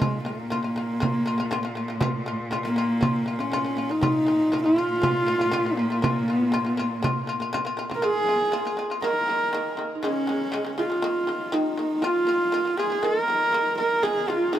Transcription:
Already playing: G#3
0.00 A#2 A#3 F4, frame drum
0.25 A#3 F4
0.40 frame drum
0.50 A#3 F4, frame drum
0.63 A#3 F4
0.76 A#3 F4, frame drum
1.00 A#3 F4, frame drum
1.26 A#3 F4
1.38 A#3 F4, frame drum
1.51 A#3 F4, frame drum
1.63 A#3 F4
1.75 A#3 F4
1.88 A#3 F4
2.01 A#3 F4, frame drum
2.26 A#3 F4
2.40 frame drum
2.51 A#3 F4, frame drum
2.63 A#3 F4
2.76 A#3 F4, frame drum
3.01 A#3 F4, frame drum
3.26 A#3 F4
3.39 A#3 C#4 F4, frame drum
3.52 A#3 F4, frame drum
3.64 A#3 F4
3.77 A#3 F4
3.89 A#3 D#4 F4
4.01 A#2 A#3 F4, frame drum
4.26 A#3 F4
4.40 frame drum
4.52 A#3 F4, frame drum
4.64 A#3 F4
4.76 A#3 F4, frame drum
5.02 A#3 F4, frame drum
5.26 A#3 F4
5.39 A#3 F4, frame drum
5.51 A#3 F4, frame drum
5.65 A#3 F4
5.76 A#3 F4
5.90 A#3 F4
6.02 A#3 F4, frame drum
6.28 A#3 F4
6.34 B3
6.41 frame drum
6.50 A#3 F4, frame drum
6.65 A#3 B3 F4
6.77 A#3 F4, frame drum
6.83 A#3
7.02 A#3 F4, frame drum
7.27 A#3 F4
7.40 A#3 F4, frame drum
7.53 A#3 F4, frame drum
7.65 A#3 F4
7.77 A#3 F4
7.90 A#3 F4, frame drum
7.95 A#4
8.02 A#3 F4 G#4
8.27 A#3 F4
8.52 A#3 F4 G#4
8.65 A#3 F4
8.77 A#3 F4
8.90 A#3 F4
9.02 D#3 A#3 A#4
9.28 D#3 A#3
9.53 D#3 A#3
9.77 D#3 A#3
9.95 D#4
10.03 C#3 G#3 C#4
10.27 C#3 G#3
10.52 C#3 G#3
10.65 C#3 G#3
10.78 C#3 G#3 F4
10.90 C#3 G#3
11.02 D#3 A#3
11.27 D#3 A#3 F4
11.47 F4
11.52 D#3 A#3 D#4
11.77 D#3 A#3
12.02 A#3 F4
12.27 A#3 F4
12.52 A#3 F4
12.65 A#3 F4
12.77 A#3 F4 G#4
12.90 A#3 F4
13.03 D#3 A#3 A#4
13.28 D#3 A#3
13.53 D#3 A#3
13.78 D#3 A#3 A#4
14.03 C#3 G#3 G#4
14.28 C#3 G#3 F4
14.52 C#3 G#3 D#4

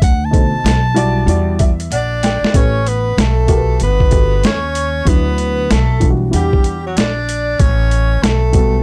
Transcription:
0.02 D2 F#5, kick, closed hi-hat
0.25 A5
0.31 B2 D#4 A4 C5, kick, closed hi-hat
0.54 muted upright bass stroke
0.64 B1, snare, closed hi-hat
0.94 G3 E4 F#4 D5, closed hi-hat
1.26 E2 G3 E4 F#4 D5, closed hi-hat
1.59 E5, kick, closed hi-hat
1.80 closed hi-hat
1.91 A#1 D4 D5 F#5, closed hi-hat
2.23 G5, snare, closed hi-hat
2.43 muted upright bass stroke, snare
2.53 A1 A3 C#4 G4 B4 C#5, kick, closed hi-hat
2.87 B3 B4, closed hi-hat
3.17 B1 A3 A4, snare, closed hi-hat
3.47 A3 F#4 G4 A#4, kick, closed hi-hat
3.57 B4
3.80 G1 B3 B4, closed hi-hat
4.00 kick
4.10 A3 F#4 G4 B4, kick, closed hi-hat
4.43 D#2 C#4 C#5, snare, closed hi-hat
4.75 closed hi-hat
5.05 D2 F#3 B3 D4 E4 B4, kick, closed hi-hat
5.38 closed hi-hat
5.71 B1 A3 A4, snare, closed hi-hat
6.00 E3 G3 D4 F4, kick, closed hi-hat
6.10 F#4
6.31 E2 E3 G3 D4 F#5, closed hi-hat
6.35 G4
6.53 kick
6.64 closed hi-hat
6.86 F#3 F#4
6.97 A#1 D4 D5, snare, closed hi-hat
7.29 closed hi-hat
7.59 A1 C#4 C#5, kick, closed hi-hat
7.91 closed hi-hat
8.22 B1 A3 A4, snare, closed hi-hat
8.53 G3 B3 F#4 A4, kick, closed hi-hat

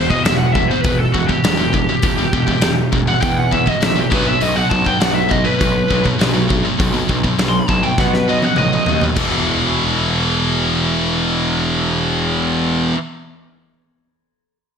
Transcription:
Already playing: E1 E2 B2
0.09 E2 B2 D#5, kick
0.23 E1 E2 B2 E5, snare, open hi-hat
0.38 F#5
0.53 E2 B2 E5, kick
0.68 E2 B2 C5
0.82 E1 E2 B2 B4, kick, open hi-hat
0.98 A4
1.13 E1 E2 B2 F#4, kick
1.27 E2 B2 G4, kick
1.44 E1 E2 B2, snare, open hi-hat
1.57 E2 B2
1.73 E2 B2, kick
1.89 E2 B2
2.02 E1 E2 B2, kick, open hi-hat
2.18 E2 B2
2.33 E1 E2 B2, kick
2.47 E2 B2, kick
2.61 E1 E2 B2, snare, open hi-hat
2.92 E1 E2 B2, kick
3.07 E2 B2 F#5
3.21 E2 B2 G5, kick, open hi-hat
3.38 F#5
3.51 E2 B2 E5, kick
3.66 E2 B2 D#5, kick
3.81 A#1 E2 B2 E5, snare, open hi-hat
3.96 E2 B2 G4
4.10 B1 B2 F#3 B3 B4, kick
4.26 B2 F#3 E5
4.40 B1 B2 F#3 D#5, open hi-hat
4.56 B2 F#3 F#5
4.69 B1 B2 F#3 A5, kick
4.84 B2 F#3 G5, kick
5.00 B1 B2 F#3 F#5, snare, open hi-hat
5.14 E5
5.29 B2 F#3 D#5, kick
5.45 B2 F#3 B4
5.60 B1 B2 F#3, kick, open hi-hat
5.90 B1 B2 F#3, kick
6.04 B2 F#3, kick
6.19 B1 B2 F#3, snare, open hi-hat
6.34 B2 F#3
6.49 B2 F#3, kick
6.65 B2 F#3
6.79 B1 B2 F#3, kick, open hi-hat
6.94 B2 F#3
7.09 B1 B2 F#3, kick
7.23 B2 F#3, kick
7.39 B1 B2 F#3, snare, open hi-hat
7.49 C6
7.59 B5
7.68 B1 B2 F#3 A5, kick
7.83 B2 F#3 G5
7.98 B2 F#3 F#5, kick, snare
8.14 B4, snare
8.28 B2 F#3 D#5
8.42 B2 F#3 F#5, high tom
8.56 A1 B2 F#3 D#5, mid tom
8.73 B2 F#3
8.86 D#2 B2 F#3, floor tom
9.01 B2 F#3, floor tom
9.16 E1 E2 B2 E3, kick, crash

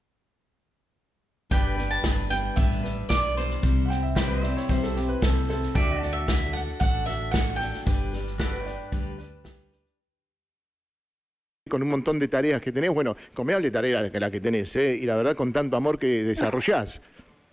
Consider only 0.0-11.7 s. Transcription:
1.50 G1 G2 D3 G3 B3 D4 G4 B4 G5, kick, snare
1.54 D5
1.76 G3 B3 D4 B4, snare
1.90 A5
2.02 G1 G3 B3 D4 B4, kick, snare, hi-hat pedal
2.29 G3 B3 D4 B4 G5, snare
2.56 A1 G2 D3 G3 B3 D4 B4 E5, kick, snare
2.71 snare
2.83 G3 B3 D4 B4, snare
3.09 B1 G3 B3 D4 B4 D5, kick, snare, hi-hat pedal
3.35 G3 B3 D4 B4 C5, snare
3.50 snare
3.62 C2 C3 G3 C4 E4 C5, kick, snare
3.85 C5 F#5
3.90 C4 E4 G5, snare
4.03 E5
4.15 G3 C4 E4 G4 B4 C5 D5, kick, snare, hi-hat pedal
4.28 B4
4.37 C5
4.43 C4 E4 D5 E5, snare
4.56 C#5, snare
4.68 B1 C3 G3 C4 E4 C5, kick, snare
4.83 A4, snare
4.95 C4 E4 G4 C5, snare
5.08 B4
5.21 C2 G3 C4 E4 A4 C5, kick, snare, hi-hat pedal
5.48 C4 E4 A4 C5, snare
5.63 snare
5.75 D2 D3 A3 D4 F#4 G4 A4 D5 E5, kick, snare
5.95 F#4
6.01 D4 F#4 A4 D5, snare
6.13 E5
6.26 A3 D4 F#4, kick, snare, hi-hat pedal
6.53 D4 F#4 A4 F#5, snare
6.80 A1 D3 A3 D4 F#4 A4 F#5, kick, snare
7.06 F#4 A4 E5, snare
7.10 D4
7.31 A3 D4 F#4 F#5, kick, snare, hi-hat pedal
7.56 A4 G5, snare
7.61 D4 F#4
7.74 snare
7.86 G1 G2 D3 G3 D4 G4 B4, kick, snare
8.12 G3 D4 G4 B4, snare
8.27 snare
8.38 G3 D4 F#4 G4 A4 B4 D5, kick, snare, hi-hat pedal
8.53 B4
8.60 G4 C#5
8.64 G3 D4 G4 B4 D5, snare
8.92 D2 G2 D3 G3 D4 G4 B4, kick, snare
9.18 G3 D4 G4 B4, snare
9.44 G3 D4 G4 B4, kick, snare, hi-hat pedal
9.72 G3 D4 G4 B4, snare
9.85 snare

